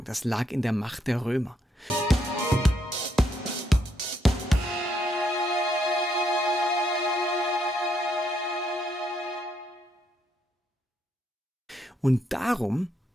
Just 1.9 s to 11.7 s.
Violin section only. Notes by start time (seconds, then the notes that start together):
Already playing: G#4 D5 A#5
2.38 A#4 D#5 C6
4.52 F4 D#5 G#5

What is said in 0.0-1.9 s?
Das lag in der Macht der Römer.